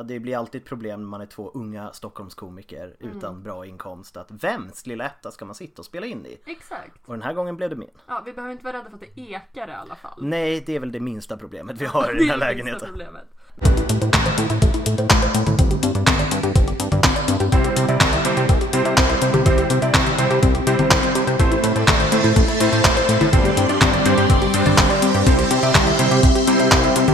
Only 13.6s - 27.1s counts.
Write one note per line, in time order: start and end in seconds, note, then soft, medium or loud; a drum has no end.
13.65 13.83 A1 medium
13.65 13.70 A3 medium
13.65 kick loud
13.65 closed hi-hat medium
13.77 13.82 E4 medium
13.77 closed hi-hat soft
13.89 13.98 A2 medium
13.89 13.97 A3 medium
13.89 closed hi-hat medium
14.02 14.10 A2 medium
14.02 14.09 C5 medium
14.02 closed hi-hat soft
14.14 14.31 A1 loud
14.14 14.25 A3 medium
14.14 kick loud
14.14 clap loud
14.14 closed hi-hat medium
14.14 high conga medium
14.26 14.33 C5 medium
14.26 closed hi-hat soft
14.38 14.47 A2 loud
14.38 14.42 A3 medium
14.38 closed hi-hat medium
14.50 14.59 A2 medium
14.50 14.58 E4 medium
14.50 closed hi-hat soft
14.62 14.71 A1 medium
14.62 14.67 A3 loud
14.62 kick loud
14.62 closed hi-hat medium
14.74 14.79 E4 medium
14.74 closed hi-hat soft
14.86 14.95 A2 medium
14.86 14.94 A3 medium
14.86 closed hi-hat medium
14.98 15.07 A2 medium
14.98 15.06 C5 medium
14.98 closed hi-hat soft
15.10 15.28 A1 loud
15.10 15.22 A3 medium
15.10 kick loud
15.10 clap loud
15.10 closed hi-hat medium
15.22 15.30 C5 medium
15.22 closed hi-hat soft
15.35 15.43 A2 medium
15.35 15.39 A3 medium
15.35 closed hi-hat medium
15.47 15.56 A2 loud
15.47 15.54 E4 loud
15.47 closed hi-hat soft
15.47 high conga medium
15.59 15.76 G1 medium
15.59 15.63 C4 loud
15.59 kick loud
15.59 closed hi-hat medium
15.71 15.75 G4 medium
15.71 closed hi-hat soft
15.83 15.92 G2 medium
15.83 15.91 C4 medium
15.83 closed hi-hat medium
15.95 16.04 G2 medium
15.95 16.03 D5 medium
15.95 closed hi-hat soft
16.07 16.25 G1 loud
16.07 16.19 C4 medium
16.07 kick loud
16.07 clap loud
16.07 closed hi-hat medium
16.07 high conga medium
16.19 16.27 D5 medium
16.19 closed hi-hat soft
16.31 16.40 G2 loud
16.31 16.36 C4 medium
16.31 closed hi-hat medium
16.43 16.52 G2 medium
16.43 16.51 G4 loud
16.43 closed hi-hat soft
16.56 16.73 G1 medium
16.56 16.60 C4 loud
16.56 kick loud
16.56 closed hi-hat medium
16.68 16.72 G4 medium
16.68 closed hi-hat soft
16.80 16.89 G2 medium
16.80 16.87 C4 medium
16.80 closed hi-hat medium
16.92 17.01 G2 medium
16.92 17.00 D5 medium
16.92 closed hi-hat soft
16.92 high conga medium
17.04 17.13 G1 medium
17.04 17.15 C4 medium
17.04 kick loud
17.04 clap loud
17.04 closed hi-hat medium
17.16 17.24 D5 medium
17.16 closed hi-hat soft
17.28 17.37 G2 medium
17.28 17.33 C4 medium
17.28 closed hi-hat medium
17.40 17.49 G2 medium
17.40 17.48 G4 loud
17.40 closed hi-hat soft
17.52 17.70 C2 medium
17.52 17.86 G3 medium
17.52 17.57 C4 loud
17.52 17.86 C4 medium
17.52 17.86 E4 medium
17.52 17.86 C5 medium
17.52 kick loud
17.52 closed hi-hat medium
17.64 17.69 G4 medium
17.64 closed hi-hat soft
17.76 17.85 C3 medium
17.76 17.84 C4 medium
17.76 closed hi-hat medium
17.89 17.97 C3 medium
17.89 18.22 G3 medium
17.89 18.22 C4 medium
17.89 18.22 E4 medium
17.89 18.22 D5 medium
17.89 17.96 E5 medium
17.89 closed hi-hat soft
18.01 18.18 C2 loud
18.01 18.12 C4 medium
18.01 kick loud
18.01 clap loud
18.01 closed hi-hat medium
18.01 high conga medium
18.13 18.20 E5 medium
18.13 closed hi-hat soft
18.25 18.34 C3 loud
18.25 18.44 G3 medium
18.25 18.44 C4 medium
18.25 18.30 C4 medium
18.25 18.44 E4 medium
18.25 18.44 C5 loud
18.25 closed hi-hat medium
18.37 18.46 C3 medium
18.37 18.45 G4 medium
18.37 closed hi-hat soft
18.49 18.58 C2 loud
18.49 18.54 C4 loud
18.49 kick loud
18.49 closed hi-hat medium
18.61 18.66 G4 medium
18.61 closed hi-hat soft
18.73 18.82 C3 medium
18.73 19.07 G3 medium
18.73 18.81 C4 medium
18.73 19.07 C4 medium
18.73 19.07 E4 medium
18.73 19.07 C5 loud
18.73 closed hi-hat medium
18.85 18.94 C3 medium
18.85 18.93 E5 medium
18.85 closed hi-hat soft
18.98 19.15 C2 loud
18.98 19.09 C4 medium
18.98 kick loud
18.98 clap loud
18.98 closed hi-hat medium
19.10 19.43 G3 medium
19.10 19.43 C4 medium
19.10 19.43 E4 medium
19.10 19.43 C5 medium
19.10 19.17 E5 medium
19.10 closed hi-hat soft
19.22 19.31 C3 loud
19.22 19.26 C4 medium
19.22 closed hi-hat medium
19.34 19.43 C3 loud
19.34 19.41 G4 loud
19.34 closed hi-hat soft
19.34 high conga medium
19.46 19.63 C2 medium
19.46 19.79 G3 medium
19.46 19.50 C4 loud
19.46 19.79 C4 medium
19.46 19.79 E4 medium
19.46 19.79 C5 medium
19.46 kick loud
19.46 closed hi-hat medium
19.58 19.63 G4 medium
19.58 closed hi-hat soft
19.70 19.79 C3 medium
19.70 19.78 C4 medium
19.70 closed hi-hat medium
19.82 19.91 C3 medium
19.82 20.16 G3 medium
19.82 20.16 C4 medium
19.82 20.16 E4 medium
19.82 20.16 D5 medium
19.82 19.90 E5 medium
19.82 closed hi-hat soft
19.94 20.12 C2 loud
19.94 20.06 C4 medium
19.94 kick loud
19.94 clap loud
19.94 closed hi-hat medium
19.94 high conga medium
20.06 20.14 E5 medium
20.06 closed hi-hat soft
20.18 20.27 C3 loud
20.18 20.37 G3 medium
20.18 20.37 C4 medium
20.18 20.23 C4 medium
20.18 20.37 E4 medium
20.18 20.37 C5 loud
20.18 closed hi-hat medium
20.31 20.39 C3 medium
20.31 20.38 G4 loud
20.31 closed hi-hat soft
20.43 20.60 C2 medium
20.43 20.47 C4 loud
20.43 kick loud
20.43 closed hi-hat medium
20.55 20.59 G4 medium
20.55 closed hi-hat soft
20.67 20.76 C3 medium
20.67 21.00 G3 medium
20.67 21.00 C4 medium
20.67 21.00 E4 medium
20.67 20.78 G4 loud
20.67 21.00 C5 loud
20.67 closed hi-hat medium
20.79 20.88 C3 medium
20.79 20.87 C4 medium
20.79 closed hi-hat soft
20.79 high conga medium
20.91 21.00 C2 medium
20.91 20.99 C5 medium
20.91 kick loud
20.91 clap loud
20.91 closed hi-hat medium
21.03 21.37 G3 medium
21.03 21.37 C4 medium
21.03 21.15 C4 medium
21.03 21.37 E4 medium
21.03 21.37 C5 medium
21.03 closed hi-hat soft
21.15 21.24 C3 medium
21.15 21.23 G4 medium
21.15 closed hi-hat medium
21.27 21.36 C3 medium
21.27 21.39 C5 medium
21.27 closed hi-hat soft
21.39 21.57 A1 medium
21.39 21.44 A3 loud
21.39 21.73 A3 medium
21.39 23.31 A3 medium
21.39 21.73 C4 medium
21.39 21.73 E4 medium
21.39 23.31 A4 medium
21.39 21.73 C5 medium
21.39 23.31 E5 medium
21.39 27.14 C6 medium
21.39 kick loud
21.39 closed hi-hat medium
21.52 21.56 E4 medium
21.52 closed hi-hat soft
21.64 21.72 A2 medium
21.64 21.71 A3 medium
21.64 closed hi-hat medium
21.76 21.85 A2 medium
21.76 22.09 A3 medium
21.76 22.09 C4 medium
21.76 22.09 E4 medium
21.76 21.83 C5 medium
21.76 22.09 D5 medium
21.76 closed hi-hat soft
21.88 22.05 A1 loud
21.88 21.99 A3 medium
21.88 kick loud
21.88 clap loud
21.88 closed hi-hat medium
21.88 high conga medium
22.00 22.08 C5 medium
22.00 closed hi-hat soft
22.12 22.21 A2 medium
22.12 22.31 A3 medium
22.12 22.17 A3 medium
22.12 22.31 C4 medium
22.12 22.31 E4 medium
22.12 22.31 C5 loud
22.12 closed hi-hat medium
22.24 22.33 A2 medium
22.24 22.32 E4 loud
22.24 closed hi-hat soft
22.36 22.45 A1 loud
22.36 22.41 A3 loud
22.36 kick loud
22.36 closed hi-hat medium
22.48 22.53 E4 medium
22.48 closed hi-hat soft
22.60 22.69 A2 medium
22.60 22.68 A3 medium
22.60 22.94 A3 medium
22.60 22.94 C4 medium
22.60 22.94 E4 medium
22.60 22.94 C5 loud
22.60 closed hi-hat medium
22.73 22.81 A2 medium
22.73 22.80 C5 medium
22.73 closed hi-hat soft
22.85 23.02 A1 loud
22.85 22.96 A3 medium
22.85 kick loud
22.85 clap loud
22.85 closed hi-hat medium
22.97 23.30 A3 medium
22.97 23.30 C4 medium
22.97 23.30 E4 medium
22.97 23.30 C5 medium
22.97 23.04 C5 medium
22.97 closed hi-hat soft
23.09 23.18 A2 medium
23.09 23.13 A3 medium
23.09 closed hi-hat medium
23.21 23.30 A2 loud
23.21 23.29 E4 loud
23.21 closed hi-hat soft
23.21 high conga medium
23.33 23.51 G1 medium
23.33 25.25 G3 medium
23.33 23.66 G3 medium
23.33 23.38 C4 loud
23.33 23.66 C4 medium
23.33 23.66 D4 medium
23.33 27.14 G4 medium
23.33 23.66 C5 medium
23.33 25.25 D5 medium
23.33 kick loud
23.33 closed hi-hat medium
23.45 23.50 G4 medium
23.45 closed hi-hat soft
23.57 23.66 G2 medium
23.57 23.65 C4 medium
23.57 closed hi-hat medium
23.69 23.78 G2 medium
23.69 24.03 G3 medium
23.69 24.03 C4 medium
23.69 24.03 D4 medium
23.69 23.77 D5 medium
23.69 24.03 D5 medium
23.69 closed hi-hat soft
23.81 23.99 G1 loud
23.81 23.93 C4 medium
23.81 kick loud
23.81 clap loud
23.81 closed hi-hat medium
23.81 high conga medium
23.93 24.01 D5 medium
23.93 closed hi-hat soft
24.06 24.14 G2 loud
24.06 24.25 G3 medium
24.06 24.10 C4 medium
24.06 24.25 C4 medium
24.06 24.25 D4 medium
24.06 24.25 C5 loud
24.06 closed hi-hat medium
24.18 24.27 G2 medium
24.18 24.25 G4 loud
24.18 closed hi-hat soft
24.30 24.47 G1 medium
24.30 24.34 C4 loud
24.30 kick loud
24.30 closed hi-hat medium
24.42 24.46 G4 medium
24.42 closed hi-hat soft
24.54 24.63 G2 medium
24.54 24.87 G3 medium
24.54 24.62 C4 medium
24.54 24.87 C4 medium
24.54 24.87 D4 medium
24.54 24.87 C5 loud
24.54 closed hi-hat medium
24.66 24.75 G2 medium
24.66 24.74 D5 medium
24.66 closed hi-hat soft
24.66 high conga medium
24.78 24.87 G1 medium
24.78 24.90 C4 medium
24.78 kick loud
24.78 clap loud
24.78 closed hi-hat medium
24.90 25.24 G3 medium
24.90 25.24 C4 medium
24.90 25.24 D4 medium
24.90 25.24 C5 medium
24.90 24.98 D5 medium
24.90 closed hi-hat soft
25.02 25.11 G2 medium
25.02 25.07 C4 medium
25.02 closed hi-hat medium
25.14 25.23 G2 medium
25.14 25.22 G4 loud
25.14 closed hi-hat soft
25.27 25.44 C2 medium
25.27 25.60 G3 medium
25.27 25.31 C4 loud
25.27 25.60 C4 medium
25.27 27.14 C4 medium
25.27 25.60 E4 medium
25.27 25.60 C5 medium
25.27 27.14 E5 medium
25.27 kick loud
25.27 closed hi-hat medium
25.39 25.43 G4 medium
25.39 closed hi-hat soft
25.51 25.60 C3 medium
25.51 25.58 C4 medium
25.51 closed hi-hat medium
25.63 25.72 C3 medium
25.63 25.96 G3 medium
25.63 25.96 C4 medium
25.63 25.96 E4 medium
25.63 25.96 D5 medium
25.63 25.71 E5 medium
25.63 closed hi-hat soft
25.75 25.92 C2 loud
25.75 25.86 C4 medium
25.75 kick medium
25.75 clap loud
25.75 closed hi-hat medium
25.75 high conga medium
25.87 25.95 E5 medium
25.87 closed hi-hat soft
25.99 26.08 C3 loud
25.99 26.18 G3 medium
25.99 26.18 C4 medium
25.99 26.04 C4 medium
25.99 26.18 E4 medium
25.99 26.18 C5 loud
25.99 closed hi-hat medium
26.11 26.20 C3 medium
26.11 26.19 G4 loud
26.11 closed hi-hat soft
26.23 26.32 C2 medium
26.23 26.28 C4 loud
26.23 kick loud
26.23 closed hi-hat medium
26.35 26.40 G4 medium
26.35 closed hi-hat soft
26.47 26.56 C3 medium
26.47 26.81 G3 medium
26.47 26.81 C4 medium
26.47 26.55 C4 medium
26.47 26.81 E4 medium
26.47 26.81 C5 loud
26.47 closed hi-hat medium
26.59 26.68 C3 medium
26.59 26.67 E5 medium
26.59 closed hi-hat soft
26.72 26.89 C2 loud
26.72 26.83 C4 medium
26.72 kick loud
26.72 clap loud
26.72 closed hi-hat medium
26.84 27.14 G3 medium
26.84 27.14 C4 medium
26.84 27.14 E4 medium
26.84 27.14 C5 medium
26.84 26.91 E5 medium
26.84 closed hi-hat soft
26.96 27.05 C3 medium
26.96 27.01 C4 medium
26.96 closed hi-hat medium
27.08 27.14 C3 loud
27.08 27.14 G4 loud
27.08 closed hi-hat soft
27.08 high conga medium